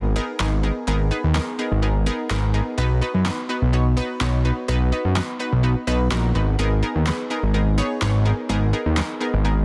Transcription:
Already playing: G#1
0.16 B3 D#4 G#4 A#4
0.40 G#1 B3 D#4 G#4 A#4, snare, clap
0.63 B3 D#4 G#4 A#4
0.87 G#1 B3 D#4 G#4 A#4
1.11 B3 D#4 G#4 B4
1.24 D#2
1.35 B3 D#4 G#4 A#4, snare, clap
1.59 B3 D#4 G#4 A#4
1.71 G#1
1.82 B3 D#4 G#4 A#4
2.06 B3 D#4 G#4 A#4
2.30 G#1 B3 D#4 G#4 A#4, snare, clap
2.54 B3 D#4 G#4 A#4
2.78 B1 B3 D#4 F#4 B4
3.02 B3 D#4 F#4 B4
3.14 F#2
3.25 B3 D#4 F#4 B4, snare, clap
3.49 B3 D#4 F#4 B4
3.62 B1
3.73 B3 D#4 F#4 C#5
3.97 B3 D#4 F#4 B4
4.21 B1 B3 D#4 F#4 C#5, snare, clap
4.45 B3 D#4 F#4 B4
4.68 B1 B3 D#4 F#4 B4
4.92 B3 D#4 F#4 B4
5.05 F#2
5.16 B3 D#4 F#4 B4, snare, clap
5.39 B3 D#4 F#4 B4
5.53 B1
5.63 B3 D#4 F#4 B4
5.87 B1 B3 D#4 F#4 B4
6.11 A#1 B3 D#4 F#4 A#4, snare, clap
6.35 G#1 B3 D#4 F#4 B4
6.59 G#1 B3 D#4 G#4 A#4
6.83 B3 D#4 G#4 A#4
6.95 D#2
7.06 B3 D#4 G#4 B4, snare, clap
7.30 B3 D#4 G#4 A#4
7.43 G#1
7.54 B3 D#4 G#4 A#4
7.78 B3 D#4 G#4 C#5
8.02 G#1 B3 D#4 G#4 C#5, snare, clap
8.25 B3 D#4 G#4 A#4
8.49 G#1 B3 D#4 G#4 A#4
8.73 B3 D#4 G#4 A#4
8.86 D#2
8.97 B3 D#4 G#4 A#4, snare, clap
9.21 B3 D#4 G#4 A#4
9.34 G#1
9.44 B3 D#4 G#4 A#4

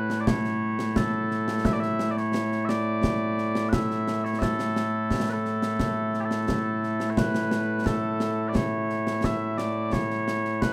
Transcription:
Already playing: A2 A3 E4 B4
0.10 snare
0.20 D5
0.27 C#5, concert bass drum, snare
0.44 snare
0.79 snare
0.96 A4, concert bass drum, snare
1.31 snare
1.48 snare
1.65 E5, concert bass drum, snare
1.73 D5
1.80 E5, snare
1.99 snare
2.11 D5
2.17 C#5, snare
2.34 snare
2.52 snare
2.65 E5, snare
2.69 D5
3.04 concert bass drum, snare
3.38 snare
3.55 snare
3.69 F#5, concert bass drum, snare
3.73 E5
3.90 snare
4.08 snare
4.24 C#5, snare
4.39 A4 E5, concert bass drum, snare
4.59 snare
4.76 snare
5.11 concert bass drum, snare
5.30 A4 B4
5.45 snare
5.62 snare
5.80 concert bass drum, snare
6.14 snare
6.21 G4
6.25 A4
6.31 snare
6.48 concert bass drum, snare
6.83 snare
7.00 snare
7.10 C#5
7.17 B4, concert bass drum, snare
7.35 snare
7.51 snare
7.86 A4, concert bass drum, snare
8.20 snare
8.49 D5
8.55 C#5, concert bass drum, snare
8.90 snare
9.07 snare
9.24 E5, concert bass drum, snare
9.58 D5, snare
9.92 C#5, concert bass drum, snare
10.10 snare
10.28 snare
10.45 snare
10.62 B4, concert bass drum, snare

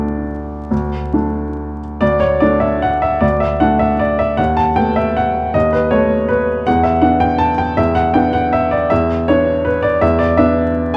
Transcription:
Already playing: D2 A3 D4 D5
0.71 D2
1.13 A3 D4
2.01 D2 D5
2.20 C#5
2.40 A3 D4 D5
2.60 E5
2.82 F#5
3.02 E5
3.21 D2 D5
3.40 E5
3.60 A3 D4 F#5
3.79 E5
3.99 D5
4.19 E5
4.37 D#2 F#5
4.57 A5
4.76 A3 B3 G5
4.96 E5
5.17 F#5
5.54 D#2 D#5
5.73 B4
5.91 A3 B3 C#5
6.28 B4
6.67 E2 F#5
6.83 E5
7.02 B3 D4 F#5
7.20 G5
7.38 A5
7.58 G5
7.77 E2 E5
7.95 F#5
8.14 B3 D4 G5
8.33 F#5
8.53 E5
8.71 D5
8.90 E2 E5
9.28 B3 D4 C#5
9.65 B4
9.82 D5
10.01 E2 E5
10.19 D5
10.37 B3 D4 E5

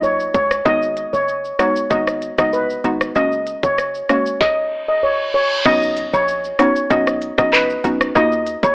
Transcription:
Already playing: B1
0.03 C#5, shaker
0.20 shaker
0.34 C#2 C#5, kick, closed hi-hat, shaker
0.51 cross-stick, shaker
0.65 G#1 G#3 B3 D#4 F#4 D#5, kick, shaker
0.82 shaker
0.97 closed hi-hat, shaker
1.13 F#1 C#5, shaker
1.28 shaker
1.45 shaker
1.59 G#3 B3 D#4 F#4 C#5, cross-stick, closed hi-hat, shaker
1.76 shaker
1.90 G#1 G#3 B3 D#4 F#4 D#5, kick, shaker
2.07 cross-stick, shaker
2.22 closed hi-hat, shaker
2.38 F#1 G#3 B3 D#4 F#4 D#5, kick, cross-stick, shaker
2.53 B4, shaker
2.70 shaker
2.84 G#1 G#3 B3 D#4 F#4, closed hi-hat, shaker
3.01 cross-stick, shaker
3.15 F#1 G#3 A#3 C#4 F#4 D#5, shaker
3.32 shaker
3.47 closed hi-hat, shaker
3.63 F#1 C#5, kick, shaker
3.78 cross-stick, shaker
3.95 shaker
4.09 G#3 A#3 C#4 F#4 C#5, cross-stick, closed hi-hat, shaker
4.26 shaker
4.41 D#5, kick, snare, reverse cymbal
4.88 D#5
5.03 C#5
5.34 C#5
5.65 B1 B3 C#4 D#4 F#4 D#5, kick, crash, impact, high woodblock, shaker
5.82 shaker
5.97 closed hi-hat, cabasa, shaker
6.13 A#1 C#5, high woodblock, shaker
6.28 shaker
6.44 shaker
6.59 B3 C#4 D#4 F#4 C#5, cross-stick, closed hi-hat, cabasa, high woodblock, shaker
6.76 shaker
6.90 B1 B3 C#4 D#4 F#4 D#5, kick, shaker
7.07 cross-stick, shaker
7.21 closed hi-hat, cabasa, shaker
7.38 A#1 B3 C#4 D#4 F#4 D#5, kick, cross-stick, shaker
7.52 B4, clap, high woodblock, shaker
7.70 shaker
7.84 B1 B3 C#4 D#4 F#4, closed hi-hat, cabasa, shaker
8.01 cross-stick, shaker
8.15 D#2 A#3 D#4 F4 F#4 D#5, high woodblock, shaker
8.32 shaker
8.47 closed hi-hat, cabasa, shaker
8.63 D#2 C#5, kick, high woodblock, shaker

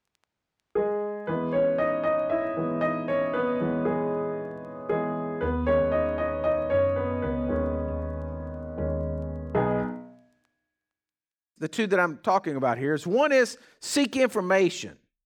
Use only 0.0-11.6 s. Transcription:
0.75 G#3 G#4
1.27 E3 G#3 B3 B4
1.53 C#4 C#5
1.78 D#4 D#5
2.04 D#4 D#5
2.30 E4 E5
2.57 E3 G#3 B3
2.81 D#4 D#5
3.08 C#4 C#5
3.33 B3 B4
3.60 E3 G#3 B3
3.85 G#3 G#4
4.89 E3 G#3 B3 G#4
5.41 D#2 B3 B4
5.67 D#3 G#3 C#4 C#5
5.81 D#2
5.92 D#4 D#5
6.18 D#4 D#5
6.44 D#4 D#5
6.70 F#1 C#4 C#5
6.96 B3 B4
7.22 C#2 B3 B4
7.48 D#2 D#3 G#3 C#4
7.88 D#2
8.77 D#2 D#3 G#3 C#4
9.55 B1 B3 D#4 G#4

